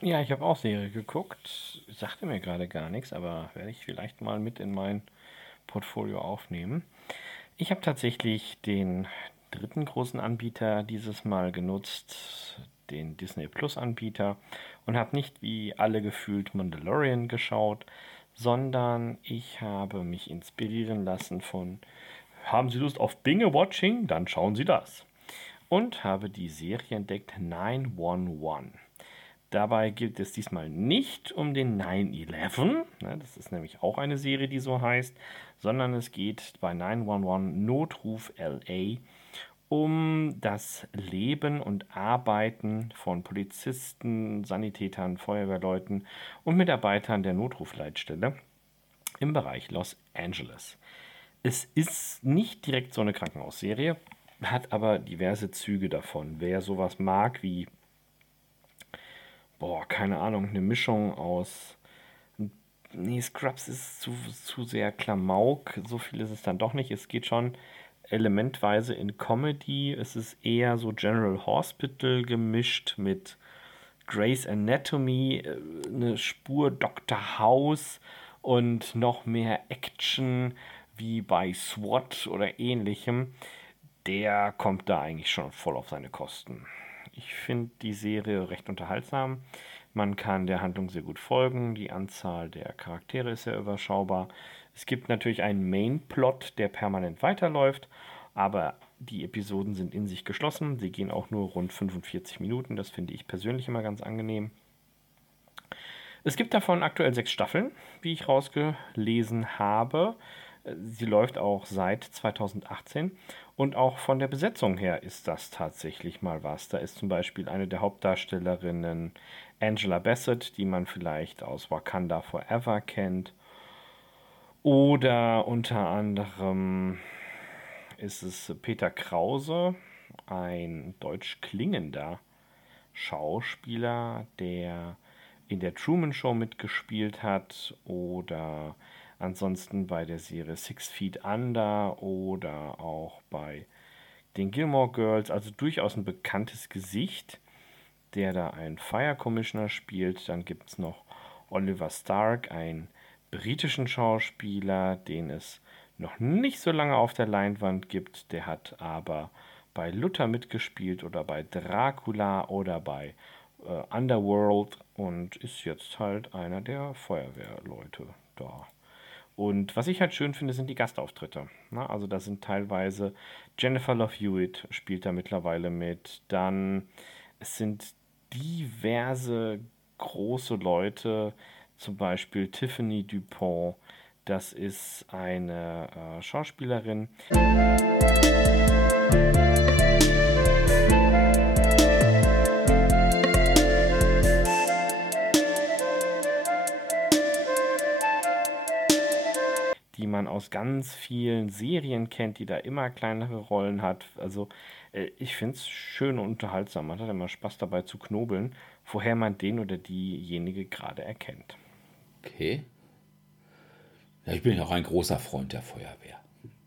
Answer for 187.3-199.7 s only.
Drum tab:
CC |------------------------------------------------|------------------------------------------------|------------------------------------------------|------------------------------------------------|
HH |x-----------x-----x-x-x-x-----x-----x-----x-----|x-----x-----x-----x-----x-----------x-----o-----|x-----------x-----x-x-x-x-----x-----x-----x-----|x-----x-----x-----x--x--x-----------x-----o-----|
SD |------------------------o-----------------------|---------------r--------o-----------------------|------------------------o-----------------------|---------------r--r-----o-----------------------|

CC |x-----------------------------------------------|------------------------------------------------|------------------------------------------------|
HH |x-----x-----x-----x-----x-----x-----x-----x-----|x-----x-----x-----x-----x-----x-----x-----x-----|x-----x-----x-----x-----x-----x-----x-----x-----|
SD |------------------------o-----------------------|------------------------o-----------------------|------------------------o-----------------------|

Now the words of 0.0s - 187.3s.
Ja, ich habe auch Serie geguckt. Sagte mir gerade gar nichts, aber werde ich vielleicht mal mit in mein Portfolio aufnehmen. Ich habe tatsächlich den dritten großen Anbieter dieses Mal genutzt, den Disney Plus Anbieter, und habe nicht wie alle gefühlt Mandalorian geschaut, sondern ich habe mich inspirieren lassen von Haben Sie Lust auf Binge-Watching? Dann schauen Sie das und habe die Serie entdeckt 911. Dabei geht es diesmal nicht um den 9-11, ne, das ist nämlich auch eine Serie, die so heißt, sondern es geht bei 911 Notruf LA um das Leben und Arbeiten von Polizisten, Sanitätern, Feuerwehrleuten und Mitarbeitern der Notrufleitstelle im Bereich Los Angeles. Es ist nicht direkt so eine Krankenhausserie, hat aber diverse Züge davon. Wer sowas mag wie, boah, keine Ahnung, eine Mischung aus. Nee, Scrubs ist zu, zu sehr Klamauk, so viel ist es dann doch nicht. Es geht schon elementweise in Comedy. Es ist eher so General Hospital gemischt mit Grey's Anatomy, äh, eine Spur Dr. House und noch mehr Action wie bei SWAT oder ähnlichem. Der kommt da eigentlich schon voll auf seine Kosten. Ich finde die Serie recht unterhaltsam. Man kann der Handlung sehr gut folgen. Die Anzahl der Charaktere ist sehr überschaubar. Es gibt natürlich einen Main-Plot, der permanent weiterläuft, aber die Episoden sind in sich geschlossen. Sie gehen auch nur rund 45 Minuten. Das finde ich persönlich immer ganz angenehm. Es gibt davon aktuell sechs Staffeln, wie ich rausgelesen habe. Sie läuft auch seit 2018 und auch von der Besetzung her ist das tatsächlich mal was. Da ist zum Beispiel eine der Hauptdarstellerinnen Angela Bassett, die man vielleicht aus Wakanda Forever kennt. Oder unter anderem ist es Peter Krause, ein deutsch klingender Schauspieler, der in der Truman Show mitgespielt hat oder ansonsten bei der Serie Six Feet Under oder auch bei den Gilmore Girls, also durchaus ein bekanntes Gesicht, der da einen Fire Commissioner spielt. Dann gibt es noch Oliver Stark, einen britischen Schauspieler, den es noch nicht so lange auf der Leinwand gibt. Der hat aber bei Luther mitgespielt oder bei Dracula oder bei äh, Underworld und ist jetzt halt einer der Feuerwehrleute da. Und was ich halt schön finde, sind die Gastauftritte. Na, also da sind teilweise Jennifer Love Hewitt spielt da mittlerweile mit. Dann es sind diverse große Leute, zum Beispiel Tiffany Dupont. Das ist eine äh, Schauspielerin,